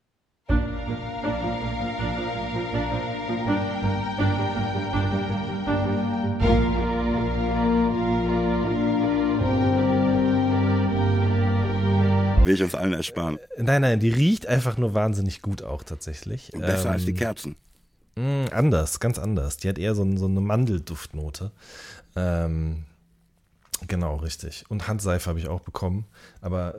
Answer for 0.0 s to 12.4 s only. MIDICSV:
0, 0, Header, 1, 9, 480
1, 0, Start_track
1, 0, Tempo, 741656
1, 326, Time_signature, 4, 2, 24, 8
1, 8058, End_track
2, 0, Start_track
2, 0, Title_t, "Violin section"
2, 0, Program_c, 0, 48
2, 331, Note_on_c, 0, 77, 37
2, 2215, Note_off_c, 0, 77, 0
2, 2239, Note_on_c, 0, 79, 49
2, 3997, Note_off_c, 0, 79, 0
2, 4154, Note_on_c, 0, 77, 55
2, 4376, Note_off_c, 0, 77, 0
2, 4394, Note_on_c, 0, 74, 34
2, 4633, Note_off_c, 0, 74, 0
2, 4641, Note_on_c, 0, 77, 36
2, 4877, Note_on_c, 0, 74, 36
2, 4880, Note_off_c, 0, 77, 0
2, 5121, Note_off_c, 0, 74, 0
2, 5121, Note_on_c, 0, 77, 38
2, 5345, Note_off_c, 0, 77, 0
2, 5364, Note_on_c, 0, 74, 33
2, 5603, Note_off_c, 0, 74, 0
2, 5604, Note_on_c, 0, 77, 33
2, 5843, Note_off_c, 0, 77, 0
2, 5844, Note_on_c, 0, 74, 35
2, 6083, Note_off_c, 0, 74, 0
2, 6091, Note_on_c, 0, 79, 39
2, 6310, Note_off_c, 0, 79, 0
2, 6326, Note_on_c, 0, 74, 37
2, 6557, Note_on_c, 0, 79, 36
2, 6565, Note_off_c, 0, 74, 0
2, 6801, Note_off_c, 0, 79, 0
2, 6805, Note_on_c, 0, 74, 40
2, 7045, Note_off_c, 0, 74, 0
2, 7056, Note_on_c, 0, 79, 37
2, 7274, Note_off_c, 0, 79, 0
2, 7295, Note_on_c, 0, 74, 33
2, 7529, Note_off_c, 0, 74, 0
2, 7532, Note_on_c, 0, 79, 33
2, 7765, Note_on_c, 0, 74, 37
2, 7767, Note_off_c, 0, 79, 0
2, 8004, Note_off_c, 0, 74, 0
2, 8009, Note_on_c, 0, 77, 39
2, 8058, Note_off_c, 0, 77, 0
2, 8058, End_track
3, 0, Start_track
3, 0, Title_t, "Violin section"
3, 0, Program_c, 1, 48
3, 324, Note_on_c, 1, 70, 33
3, 3996, Note_off_c, 1, 70, 0
3, 4153, Note_on_c, 1, 70, 54
3, 4376, Note_off_c, 1, 70, 0
3, 4394, Note_on_c, 1, 65, 35
3, 4633, Note_off_c, 1, 65, 0
3, 4633, Note_on_c, 1, 70, 37
3, 4876, Note_off_c, 1, 70, 0
3, 4883, Note_on_c, 1, 65, 39
3, 5122, Note_on_c, 1, 70, 39
3, 5124, Note_off_c, 1, 65, 0
3, 5346, Note_off_c, 1, 70, 0
3, 5361, Note_on_c, 1, 65, 34
3, 5602, Note_off_c, 1, 65, 0
3, 5604, Note_on_c, 1, 70, 35
3, 5843, Note_off_c, 1, 70, 0
3, 5843, Note_on_c, 1, 65, 33
3, 6080, Note_on_c, 1, 70, 39
3, 6083, Note_off_c, 1, 65, 0
3, 6304, Note_off_c, 1, 70, 0
3, 6319, Note_on_c, 1, 67, 35
3, 6558, Note_on_c, 1, 70, 38
3, 6561, Note_off_c, 1, 67, 0
3, 6802, Note_off_c, 1, 70, 0
3, 6805, Note_on_c, 1, 67, 42
3, 7044, Note_on_c, 1, 70, 39
3, 7045, Note_off_c, 1, 67, 0
3, 7267, Note_off_c, 1, 70, 0
3, 7277, Note_on_c, 1, 67, 36
3, 7521, Note_off_c, 1, 67, 0
3, 7528, Note_on_c, 1, 70, 39
3, 7765, Note_off_c, 1, 70, 0
3, 7767, Note_on_c, 1, 67, 34
3, 8005, Note_off_c, 1, 67, 0
3, 8006, Note_on_c, 1, 72, 37
3, 8058, Note_off_c, 1, 72, 0
3, 8058, End_track
4, 0, Start_track
4, 0, Title_t, "Viola section"
4, 0, Program_c, 2, 48
4, 317, Note_on_c, 2, 62, 46
4, 433, Note_off_c, 2, 62, 0
4, 571, Note_on_c, 2, 58, 32
4, 618, Note_off_c, 2, 58, 0
4, 796, Note_on_c, 2, 62, 42
4, 913, Note_off_c, 2, 62, 0
4, 924, Note_on_c, 2, 53, 33
4, 972, Note_off_c, 2, 53, 0
4, 1045, Note_on_c, 2, 58, 27
4, 1093, Note_off_c, 2, 58, 0
4, 1161, Note_on_c, 2, 53, 31
4, 1210, Note_off_c, 2, 53, 0
4, 1278, Note_on_c, 2, 62, 43
4, 1392, Note_off_c, 2, 62, 0
4, 1404, Note_on_c, 2, 53, 33
4, 1451, Note_off_c, 2, 53, 0
4, 1516, Note_on_c, 2, 58, 31
4, 1565, Note_off_c, 2, 58, 0
4, 1642, Note_on_c, 2, 53, 39
4, 1689, Note_off_c, 2, 53, 0
4, 1764, Note_on_c, 2, 62, 52
4, 1873, Note_off_c, 2, 62, 0
4, 1888, Note_on_c, 2, 53, 35
4, 1934, Note_off_c, 2, 53, 0
4, 2124, Note_on_c, 2, 53, 43
4, 2171, Note_off_c, 2, 53, 0
4, 2246, Note_on_c, 2, 62, 62
4, 2353, Note_off_c, 2, 62, 0
4, 2482, Note_on_c, 2, 58, 43
4, 2529, Note_off_c, 2, 58, 0
4, 2708, Note_on_c, 2, 62, 52
4, 2821, Note_off_c, 2, 62, 0
4, 2832, Note_on_c, 2, 55, 48
4, 2879, Note_off_c, 2, 55, 0
4, 2947, Note_on_c, 2, 58, 43
4, 2995, Note_off_c, 2, 58, 0
4, 3075, Note_on_c, 2, 55, 46
4, 3122, Note_off_c, 2, 55, 0
4, 3188, Note_on_c, 2, 62, 53
4, 3299, Note_off_c, 2, 62, 0
4, 3314, Note_on_c, 2, 55, 40
4, 3360, Note_off_c, 2, 55, 0
4, 3426, Note_on_c, 2, 58, 39
4, 3475, Note_off_c, 2, 58, 0
4, 3545, Note_on_c, 2, 55, 41
4, 3594, Note_off_c, 2, 55, 0
4, 3665, Note_on_c, 2, 62, 50
4, 3779, Note_off_c, 2, 62, 0
4, 3789, Note_on_c, 2, 55, 39
4, 3838, Note_off_c, 2, 55, 0
4, 4029, Note_on_c, 2, 55, 35
4, 4078, Note_off_c, 2, 55, 0
4, 4151, Note_on_c, 2, 65, 65
4, 4375, Note_off_c, 2, 65, 0
4, 4391, Note_on_c, 2, 70, 36
4, 4629, Note_on_c, 2, 65, 32
4, 4632, Note_off_c, 2, 70, 0
4, 4872, Note_on_c, 2, 70, 31
4, 4874, Note_off_c, 2, 65, 0
4, 5118, Note_on_c, 2, 65, 38
4, 5119, Note_off_c, 2, 70, 0
4, 5344, Note_off_c, 2, 65, 0
4, 5363, Note_on_c, 2, 70, 35
4, 5603, Note_off_c, 2, 70, 0
4, 5605, Note_on_c, 2, 65, 41
4, 5844, Note_off_c, 2, 65, 0
4, 5844, Note_on_c, 2, 70, 36
4, 6083, Note_off_c, 2, 70, 0
4, 6084, Note_on_c, 2, 67, 45
4, 6307, Note_off_c, 2, 67, 0
4, 6326, Note_on_c, 2, 70, 38
4, 6556, Note_on_c, 2, 67, 37
4, 6565, Note_off_c, 2, 70, 0
4, 6801, Note_off_c, 2, 67, 0
4, 6802, Note_on_c, 2, 70, 33
4, 7044, Note_off_c, 2, 70, 0
4, 7046, Note_on_c, 2, 67, 35
4, 7269, Note_off_c, 2, 67, 0
4, 7287, Note_on_c, 2, 70, 36
4, 7525, Note_off_c, 2, 70, 0
4, 7530, Note_on_c, 2, 67, 41
4, 7767, Note_off_c, 2, 67, 0
4, 7773, Note_on_c, 2, 70, 35
4, 8008, Note_off_c, 2, 70, 0
4, 8015, Note_on_c, 2, 65, 44
4, 8058, Note_off_c, 2, 65, 0
4, 8058, End_track
5, 0, Start_track
5, 0, Title_t, "French horn section"
5, 0, Program_c, 3, 60
5, 333, Note_on_c, 3, 58, 39
5, 337, Note_on_c, 3, 62, 39
5, 3646, Note_off_c, 3, 58, 0
5, 3648, Note_off_c, 3, 62, 0
5, 3669, Note_on_c, 3, 58, 59
5, 4046, Note_off_c, 3, 58, 0
5, 4156, Note_on_c, 3, 58, 71
5, 5096, Note_off_c, 3, 58, 0
5, 5122, Note_on_c, 3, 65, 54
5, 5599, Note_on_c, 3, 62, 58
5, 5603, Note_off_c, 3, 65, 0
5, 6078, Note_on_c, 3, 60, 69
5, 6080, Note_off_c, 3, 62, 0
5, 7043, Note_off_c, 3, 60, 0
5, 7045, Note_on_c, 3, 58, 44
5, 7515, Note_off_c, 3, 58, 0
5, 8003, Note_on_c, 3, 60, 66
5, 8058, Note_off_c, 3, 60, 0
5, 8058, End_track
6, 0, Start_track
6, 0, Title_t, "Cello section"
6, 0, Program_c, 4, 48
6, 324, Note_on_c, 4, 46, 41
6, 372, Note_off_c, 4, 46, 0
6, 568, Note_on_c, 4, 46, 29
6, 616, Note_off_c, 4, 46, 0
6, 810, Note_on_c, 4, 46, 37
6, 858, Note_off_c, 4, 46, 0
6, 932, Note_on_c, 4, 46, 29
6, 979, Note_off_c, 4, 46, 0
6, 1050, Note_on_c, 4, 46, 31
6, 1097, Note_off_c, 4, 46, 0
6, 1166, Note_on_c, 4, 46, 30
6, 1213, Note_off_c, 4, 46, 0
6, 1282, Note_on_c, 4, 46, 44
6, 1330, Note_off_c, 4, 46, 0
6, 1400, Note_on_c, 4, 46, 30
6, 1448, Note_off_c, 4, 46, 0
6, 1523, Note_on_c, 4, 46, 34
6, 1570, Note_off_c, 4, 46, 0
6, 1641, Note_on_c, 4, 46, 34
6, 1689, Note_off_c, 4, 46, 0
6, 1760, Note_on_c, 4, 46, 52
6, 1808, Note_off_c, 4, 46, 0
6, 1881, Note_on_c, 4, 46, 31
6, 1928, Note_off_c, 4, 46, 0
6, 2119, Note_on_c, 4, 46, 38
6, 2167, Note_off_c, 4, 46, 0
6, 2238, Note_on_c, 4, 43, 56
6, 2286, Note_off_c, 4, 43, 0
6, 2476, Note_on_c, 4, 43, 40
6, 2524, Note_off_c, 4, 43, 0
6, 2716, Note_on_c, 4, 43, 57
6, 2763, Note_off_c, 4, 43, 0
6, 2837, Note_on_c, 4, 43, 42
6, 2884, Note_off_c, 4, 43, 0
6, 2959, Note_on_c, 4, 43, 47
6, 3005, Note_off_c, 4, 43, 0
6, 3079, Note_on_c, 4, 43, 50
6, 3124, Note_off_c, 4, 43, 0
6, 3196, Note_on_c, 4, 43, 70
6, 3242, Note_off_c, 4, 43, 0
6, 3316, Note_on_c, 4, 43, 43
6, 3362, Note_off_c, 4, 43, 0
6, 3436, Note_on_c, 4, 43, 42
6, 3483, Note_off_c, 4, 43, 0
6, 3556, Note_on_c, 4, 43, 46
6, 3602, Note_off_c, 4, 43, 0
6, 3675, Note_on_c, 4, 43, 57
6, 3722, Note_off_c, 4, 43, 0
6, 3793, Note_on_c, 4, 43, 36
6, 3841, Note_off_c, 4, 43, 0
6, 4037, Note_on_c, 4, 43, 33
6, 4084, Note_off_c, 4, 43, 0
6, 4153, Note_on_c, 4, 46, 70
6, 4559, Note_off_c, 4, 46, 0
6, 4631, Note_on_c, 4, 46, 46
6, 5062, Note_off_c, 4, 46, 0
6, 5122, Note_on_c, 4, 46, 45
6, 5546, Note_off_c, 4, 46, 0
6, 5604, Note_on_c, 4, 46, 44
6, 6026, Note_off_c, 4, 46, 0
6, 6083, Note_on_c, 4, 43, 45
6, 6507, Note_off_c, 4, 43, 0
6, 6563, Note_on_c, 4, 43, 42
6, 6988, Note_off_c, 4, 43, 0
6, 7049, Note_on_c, 4, 43, 46
6, 7470, Note_off_c, 4, 43, 0
6, 7526, Note_on_c, 4, 43, 50
6, 7948, Note_off_c, 4, 43, 0
6, 8002, Note_on_c, 4, 41, 50
6, 8058, Note_off_c, 4, 41, 0
6, 8058, End_track
7, 0, Start_track
7, 0, Title_t, "Timpani"
7, 0, Program_c, 5, 47
7, 6084, Note_on_c, 5, 43, 49
7, 6780, Note_off_c, 5, 43, 0
7, 8058, End_track
8, 0, Start_track
8, 0, Title_t, "Double bass section"
8, 0, Program_c, 6, 48
8, 328, Note_on_c, 6, 34, 38
8, 376, Note_off_c, 6, 34, 0
8, 572, Note_on_c, 6, 34, 26
8, 619, Note_off_c, 6, 34, 0
8, 812, Note_on_c, 6, 34, 38
8, 859, Note_off_c, 6, 34, 0
8, 1053, Note_on_c, 6, 34, 35
8, 1099, Note_off_c, 6, 34, 0
8, 1283, Note_on_c, 6, 34, 45
8, 1331, Note_off_c, 6, 34, 0
8, 1526, Note_on_c, 6, 34, 29
8, 1573, Note_off_c, 6, 34, 0
8, 1763, Note_on_c, 6, 34, 44
8, 1810, Note_off_c, 6, 34, 0
8, 2236, Note_on_c, 6, 31, 49
8, 2284, Note_off_c, 6, 31, 0
8, 2476, Note_on_c, 6, 31, 39
8, 2523, Note_off_c, 6, 31, 0
8, 2714, Note_on_c, 6, 31, 58
8, 2762, Note_off_c, 6, 31, 0
8, 2953, Note_on_c, 6, 31, 47
8, 3000, Note_off_c, 6, 31, 0
8, 3190, Note_on_c, 6, 31, 64
8, 3237, Note_off_c, 6, 31, 0
8, 3429, Note_on_c, 6, 31, 37
8, 3477, Note_off_c, 6, 31, 0
8, 3671, Note_on_c, 6, 31, 53
8, 3719, Note_off_c, 6, 31, 0
8, 4158, Note_on_c, 6, 34, 61
8, 4561, Note_off_c, 6, 34, 0
8, 4635, Note_on_c, 6, 34, 46
8, 5064, Note_off_c, 6, 34, 0
8, 5126, Note_on_c, 6, 34, 43
8, 5548, Note_off_c, 6, 34, 0
8, 5608, Note_on_c, 6, 34, 39
8, 6029, Note_off_c, 6, 34, 0
8, 6087, Note_on_c, 6, 31, 45
8, 6509, Note_off_c, 6, 31, 0
8, 6567, Note_on_c, 6, 31, 45
8, 6990, Note_off_c, 6, 31, 0
8, 7048, Note_on_c, 6, 31, 49
8, 7469, Note_off_c, 6, 31, 0
8, 7524, Note_on_c, 6, 31, 44
8, 7947, Note_off_c, 6, 31, 0
8, 8004, Note_on_c, 6, 29, 46
8, 8058, Note_off_c, 6, 29, 0
8, 8058, End_track
9, 0, Start_track
9, 0, Title_t, "Taiko and cinematic ensemble drums"
9, 320, Note_on_c, 9, 41, 40
9, 385, Note_off_c, 9, 41, 0
9, 4151, Note_on_c, 9, 41, 48
9, 4216, Note_off_c, 9, 41, 0
9, 8004, Note_on_c, 9, 41, 54
9, 8058, Note_off_c, 9, 41, 0
9, 8058, End_track
0, 0, End_of_file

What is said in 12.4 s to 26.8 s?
will ich uns allen ersparen. Nein, nein, die riecht einfach nur wahnsinnig gut auch tatsächlich. Besser Ähm, als die Kerzen. Mm, anders, ganz anders. Die hat eher so, so eine Mandelduftnote. Ähm, genau, richtig. Und Handseife habe ich auch bekommen, aber